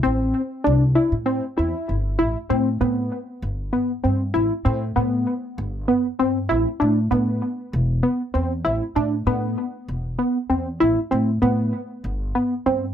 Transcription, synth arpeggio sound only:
X:1
M:7/8
L:1/8
Q:1/4=98
K:Am
V:1 name="Synth arpeggio sound"
C2 D E C E2 | E C B,2 z B, C | E C B,2 z B, C | E D B,2 z B, C |
E D B,2 z B, C | E C B,2 z B, C |]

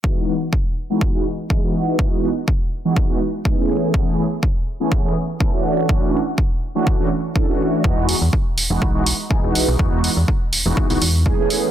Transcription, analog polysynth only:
X:1
M:4/4
L:1/16
Q:"Swing 16ths" 1/4=123
K:E
V:1 name="Analog polysynth"
[E,G,B,DF]2 [E,G,B,DF] z4 [E,G,B,DF]2 [E,G,B,DF] z2 [E,G,B,DG] [E,G,B,DF]3 | [E,G,B,DF]2 [E,G,B,DF] z4 [E,G,B,DF]2 [E,G,B,DF] z2 [E,G,B,DG] [E,A,B,CG]3 | [E,A,B,CG]2 [E,A,B,CG] z4 [E,A,B,CG]2 [E,A,B,CG] z2 [E,A,B,CA] [E,A,C=DF]3 | [E,A,C=DF]2 [E,A,CDF] z4 [E,A,CDF]2 [E,A,CDF] z2 [E,A,CDA] [E,A,CDF]3 |
[E,G,B,DF]2 [E,G,B,DF] z4 [E,G,B,DF]2 [E,G,B,DF] z2 [E,G,B,DG] [E,G,B,DF]3 | [E,G,B,DF]2 [E,G,B,DF] z4 [E,G,B,DF]2 [E,G,B,DF] z2 [E,G,B,DG] [E,A,B,CG]3 |]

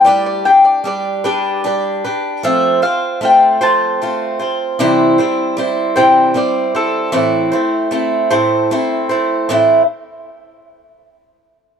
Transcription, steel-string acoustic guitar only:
X:1
M:6/8
L:1/8
Q:3/8=51
K:Am
V:1 name="Steel-string acoustic guitar"
[G,DGB] [DGB] [G,DGB] [G,DGB] [G,DGB] [DGB] | [F,A,CFc] [CFc] [A,CFc] [F,A,CFc] [A,CFc] [CFc] | [C,E,G,CEc] [G,CEc] [G,CEc] [C,E,G,CEc] [G,CEc] [G,CEc] | [A,,E,A,CEc] [A,CEc] [A,CEc] [A,,E,A,CEc] [A,CEc] [A,CEc] |
[A,,E,A,CEc] z4 z |]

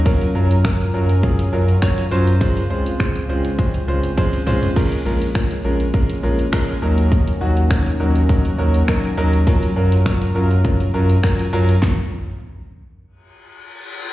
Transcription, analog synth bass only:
X:1
M:4/4
L:1/8
Q:1/4=102
K:Gblyd
V:1 name="Analog synth bass" clef=bass
E,, G,,2 G,,2 G,, z G,,- | G,, D,,2 D,,2 D,, z D,,- | D,, B,,,2 B,,,2 B,,, z E,,- | E,, E,,2 E,,2 E,, z E,,- |
E,, G,,2 G,,2 G,, z G,, | z8 |]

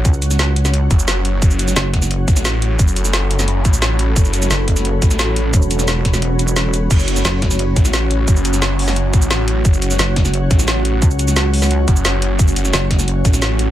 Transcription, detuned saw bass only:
X:1
M:4/4
L:1/8
Q:1/4=175
K:F#m
V:1 name="Detuned saw bass" clef=bass
z4 z F,,,3 | F,,,2 z3 A,,,3 | F,,,4- F,,, A,,,3 | F,,,2 z3 A,,,3 |
z8 | F,,,2 z3 A,,,3 | F,,,4- F,,, A,,,3 | F,,,2 z3 A,,,3 |
z4 z F,,,3 | F,,,2 z3 A,,,3 |]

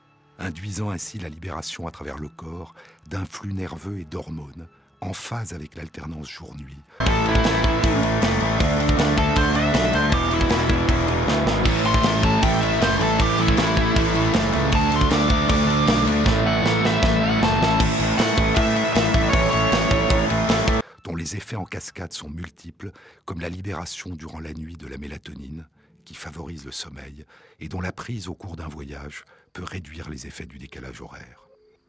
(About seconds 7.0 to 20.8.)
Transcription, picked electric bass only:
X:1
M:4/4
L:1/8
Q:1/4=156
K:Dlyd
V:1 name="Picked electric bass" clef=bass
A,,,2 A,,,2 A,,,2 F,,, A,,, | D,,2 D,,2 D,,2 B,,, D,, | E,,,2 E,,,2 E,,,2 D,, G,,, | A,,,2 A,,,2 A,,,2 F,,, A,,, |
A,,,2 A,,,2 A,,,2 F,,, C,, | D,,2 D,,2 D,,2 B,,, D,, | A,,,2 A,,,2 A,,,2 F,,, A,,, | A,,, A,,, A,, A,,, A,,2 A,,, A,,, |
A,,, A,,, A,,, A,,, A,,, A,,, A,,, A,, |]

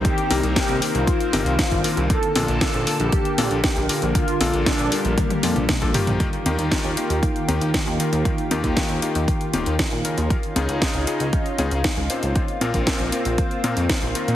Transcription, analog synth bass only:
X:1
M:4/4
L:1/16
Q:1/4=117
K:Eblyd
V:1 name="Analog synth bass" clef=bass
z2 C,, C,, z C,, z C,, z2 G,,, C,, z G,,, z C,, | z2 B,,, B,,, z B,,, z B,,, z2 B,,, B,,, z B,,, z B,,, | z2 B,,, B,,, z B,,, z B,,, z2 F,, B,,, z B,,, z B,,, | z2 E,, E,, z E,, z E,, z2 E,, E,, z E,, z E,, |
z2 E,, E,, z E,, z E,, z2 E,,, E,, z B,,, z E,, | z2 _D,, D,, z D,, z D,, z2 D,, D,, z D,, z D,, | z2 B,,, B,,, z B,,, z B,,, z2 B,, F,, z B,,, z B,, |]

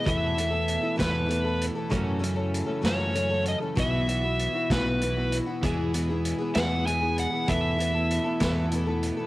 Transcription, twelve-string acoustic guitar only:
X:1
M:6/8
L:1/16
Q:3/8=65
K:Alyd
V:1 name="Twelve-string acoustic guitar"
[E,B,EA]2 [E,B,EA] [B,EA]2 [B,EA] [E,B,EA]2 [E,B,EA] [B,EA]2 [B,EA] | [F,,C,E,A,CA]2 [E,A,CA] [E,A,CA]2 [E,A,CA] [F,,C,E,A,CA]2 [E,A,CA] [E,A,CA]2 [E,A,CA] | [B,,E,B,EF]2 [E,B,EF] [B,EF]2 [B,EF] [B,,E,B,EF]2 [E,B,EF] [B,EF]2 [B,EF] | [E,B,EG]2 [E,B,EG] [B,EG]2 [B,EG] [E,B,EG]2 [E,B,EG] [B,EG]2 [B,EG] |
[E,B,EA]2 [E,B,EA] [B,EA]2 [B,EA] [E,B,EA]2 [E,B,EA] [B,EA]2 [B,EA] |]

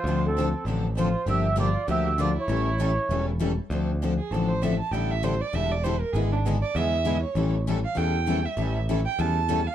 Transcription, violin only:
X:1
M:4/4
L:1/8
Q:"Swing" 1/4=197
K:Dm
V:1 name="Violin"
F C3 z2 F2 | G2 F2 G2 F E- | E4- E z3 | z3 ^G A c e a |
g e c d e d c B | ^G D z d e3 ^c- | ^c z2 f g3 e- | e z2 g a3 f |]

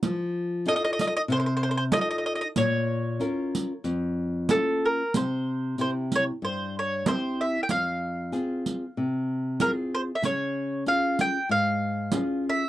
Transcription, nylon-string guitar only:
X:1
M:4/4
L:1/8
Q:1/4=95
K:Bbm
V:1 name="Nylon-string guitar"
F,2 [EF=A]2 C,2 [EFA]2 | B,,2 [DFB]2 F,,2 [B,DF]2 | [K:Cphr] C,2 [C,=EG]2 G,,2 [CEG]2 | F,,2 [CFA]2 C,2 [CFA]2 |
D,2 [DFA]2 A,,2 [DFA]2 |]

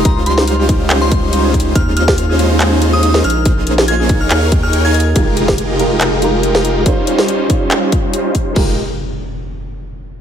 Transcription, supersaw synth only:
X:1
M:4/4
L:1/16
Q:"Swing 16ths" 1/4=141
K:Fm
V:1 name="Supersaw synth"
[G,DEFc]6 [G,DEFc]8- [G,DEFc]2 | [A,DEFc]6 [A,DEFc]8 z2 | [B,DEAc]6 [EABdf]4 [EABdg]3 [EABdf] z2 | [A,EFGB]6 [A,EFGB]8- [A,EFGB]2 |
[G,DEFc]6 [G,DEFc]8- [G,DEFc]2 | [A,EFGB]2 z12 z2 |]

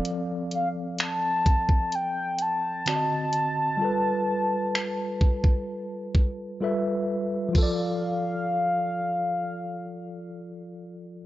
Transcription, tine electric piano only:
X:1
M:4/4
L:1/8
Q:1/4=64
K:F
V:1 name="Tine electric piano"
[F,CAd]6 [D,C^Fd_e]2 | [G,FA=B]6 [G,FABe]2 | [F,FAd]8 |]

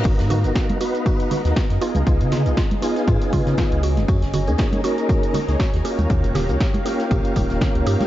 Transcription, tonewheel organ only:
X:1
M:4/4
L:1/16
Q:"Swing 16ths" 1/4=119
K:G#dor
V:1 name="Tonewheel organ"
[B,DFA]3 [B,DFA]3 [B,DFB]4- [B,DFB] [B,DFA] z2 [B,DEG]2- | [B,DEG]3 [B,DEG] z2 [B,DEG]8 z2 | z3 [A,CDG]3 [A,CDA]4- [A,CDA] [A,CDG] z2 [A,CE=G]2- | [A,CE=G]3 [A,CEG] z2 [A,CEG]8- [A,CEG]2 |]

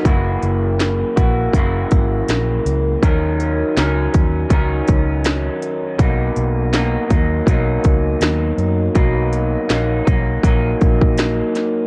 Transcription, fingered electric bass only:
X:1
M:4/4
L:1/8
Q:"Swing 16ths" 1/4=81
K:B
V:1 name="Fingered electric bass" clef=bass
F,,, F,,,2 A,,, F,,, G,,, A,,, C,, | D,,2 C,, D,, C,, C,,2 z | B,,, B,,,2 D,, B,,, C,, D,, F,, | B,,,2 A,,, B,,, A,,, A,,,2 z |]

